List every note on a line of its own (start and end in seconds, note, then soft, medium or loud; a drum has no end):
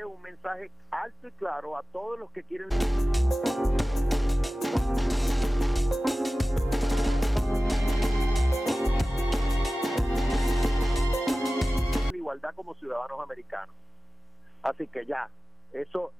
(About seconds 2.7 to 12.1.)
2.70 3.16 F1 medium
2.70 3.39 G#3 medium
2.70 3.40 C4 medium
2.70 3.41 F4 medium
2.70 3.42 G4 medium
2.80 2.97 F4 medium
2.80 snare medium
2.80 closed hi-hat medium
2.80 shaker medium
2.98 3.13 F4 medium
2.98 shaker soft
3.14 3.29 C2 medium
3.14 closed hi-hat medium
3.31 3.45 C5 medium
3.31 shaker medium
3.43 4.69 A#3 medium
3.43 4.70 C#4 medium
3.43 3.94 G4 medium
3.43 closed hi-hat medium
3.43 shaker medium
3.48 4.71 F4 medium
3.48 4.72 G4 medium
3.64 4.41 F1 medium
3.64 shaker soft
3.79 snare medium
3.79 closed hi-hat medium
3.79 low conga medium
3.96 4.11 F4 medium
3.96 shaker medium
4.11 snare loud
4.11 closed hi-hat medium
4.11 shaker medium
4.29 closed hi-hat soft
4.29 shaker soft
4.44 closed hi-hat medium
4.61 4.75 F4 medium
4.61 snare soft
4.61 shaker medium
4.73 5.06 F1 loud
4.73 5.99 A#3 medium
4.73 6.00 C4 medium
4.73 4.93 F4 loud
4.73 kick loud
4.73 closed hi-hat medium
4.77 6.01 F4 medium
4.77 6.02 G4 medium
4.77 shaker medium
4.94 snare soft
4.94 shaker soft
5.10 5.72 F1 medium
5.10 snare soft
5.10 open hi-hat medium
5.26 5.40 F4 medium
5.26 snare soft
5.26 shaker medium
5.41 5.57 F4 medium
5.41 snare loud
5.41 closed hi-hat medium
5.41 shaker soft
5.59 5.74 F4 medium
5.59 snare soft
5.59 shaker soft
5.75 5.90 F1 medium
5.75 closed hi-hat medium
5.91 6.06 C5 medium
5.91 shaker medium
6.04 7.30 C4 medium
6.04 7.31 C#4 medium
6.04 7.32 F4 medium
6.04 6.22 G#4 medium
6.04 closed hi-hat medium
6.04 swell medium
6.04 shaker medium
6.10 7.33 G#4 medium
6.25 closed hi-hat soft
6.25 shaker soft
6.40 7.03 F1 medium
6.40 closed hi-hat medium
6.40 low conga medium
6.56 6.65 A#4 medium
6.56 kick medium
6.56 shaker medium
6.72 6.89 F4 medium
6.72 snare medium
6.72 closed hi-hat medium
6.72 shaker medium
6.81 snare medium
6.81 closed hi-hat medium
6.90 snare medium
6.90 closed hi-hat medium
6.90 shaker soft
6.97 snare medium
6.97 closed hi-hat medium
7.04 7.25 F1 medium
7.04 snare medium
7.04 closed hi-hat medium
7.22 7.36 G#1 medium
7.22 7.37 G#4 medium
7.22 snare medium
7.22 closed hi-hat medium
7.22 shaker medium
7.36 7.67 F1 loud
7.36 8.61 G#3 medium
7.36 8.67 G#3 medium
7.36 8.62 C4 medium
7.36 7.54 F4 medium
7.36 12.10 F5 medium
7.36 8.67 G5 medium
7.36 8.67 C6 medium
7.36 kick medium
7.36 closed hi-hat medium
7.36 shaker medium
7.40 8.63 F4 medium
7.40 8.64 G4 medium
7.55 shaker soft
7.70 8.38 F1 medium
7.70 snare soft
7.70 closed hi-hat medium
7.87 8.01 F4 medium
7.87 snare soft
7.87 shaker medium
8.02 8.18 F4 medium
8.02 snare loud
8.02 closed hi-hat medium
8.02 shaker medium
8.19 8.34 F4 medium
8.19 shaker soft
8.36 8.51 C2 medium
8.36 closed hi-hat medium
8.52 8.67 C5 medium
8.52 shaker medium
8.66 9.91 A#3 medium
8.66 9.92 C#4 medium
8.66 9.16 G4 medium
8.66 11.26 G4 medium
8.66 11.26 A#5 medium
8.66 9.97 C#6 medium
8.66 closed hi-hat medium
8.66 shaker medium
8.70 9.93 F4 medium
8.70 9.94 G4 medium
8.85 9.63 F1 medium
8.85 shaker soft
9.00 kick medium
9.00 closed hi-hat medium
9.00 low conga medium
9.18 9.32 F4 medium
9.18 shaker medium
9.32 snare loud
9.32 closed hi-hat medium
9.32 shaker medium
9.50 closed hi-hat soft
9.50 shaker soft
9.65 closed hi-hat medium
9.83 9.97 F4 medium
9.83 snare soft
9.83 shaker medium
9.96 10.28 F1 loud
9.96 11.21 A#3 medium
9.96 11.23 C4 medium
9.96 10.15 F4 loud
9.96 12.10 C6 medium
9.96 kick medium
9.96 closed hi-hat medium
9.96 shaker medium
10.00 11.23 F4 medium
10.00 11.25 G4 medium
10.15 snare soft
10.15 shaker soft
10.30 10.94 F1 medium
10.30 snare medium
10.30 open hi-hat medium
10.48 10.62 F4 medium
10.48 snare soft
10.48 shaker medium
10.63 10.79 F4 medium
10.63 snare medium
10.63 closed hi-hat medium
10.63 shaker medium
10.81 10.95 F4 medium
10.81 snare medium
10.81 shaker soft
10.96 11.12 F1 medium
10.96 closed hi-hat medium
11.13 11.28 C5 loud
11.13 shaker medium
11.27 12.10 G#3 medium
11.27 12.10 C4 medium
11.27 12.10 C#4 medium
11.27 11.77 G#4 medium
11.27 12.10 C#6 medium
11.27 closed hi-hat medium
11.27 shaker medium
11.31 12.10 F4 medium
11.31 12.10 G#4 medium
11.45 closed hi-hat soft
11.45 shaker soft
11.61 12.10 F1 medium
11.61 closed hi-hat medium
11.61 low conga medium
11.77 11.93 F4 medium
11.77 kick medium
11.77 shaker medium
11.93 snare loud
11.93 closed hi-hat medium
11.93 shaker medium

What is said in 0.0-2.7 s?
un mensaje alto y claro a todos los que quieren